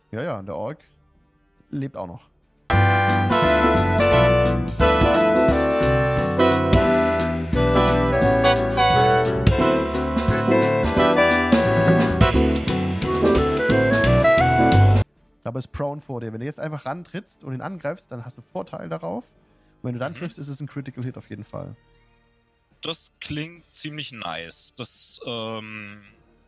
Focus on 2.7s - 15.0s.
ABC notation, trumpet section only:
X:1
M:4/4
L:1/8
Q:"Swing" 1/4=175
K:Dmix
V:1 name="Trumpet section"
z3 [=FABe]3 z2 | [=FABe] z3 [ABe]3 z | z4 z [FBce]3 | z4 z [GBde]3 |
z [GB^cf] z [Bcf]3 z2 | [FBce]4- [FBce] z3 | [GBde] z6 [FBce] | z8 |
z8 |]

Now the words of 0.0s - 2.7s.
Ja, ja, und der Ork lebt auch noch.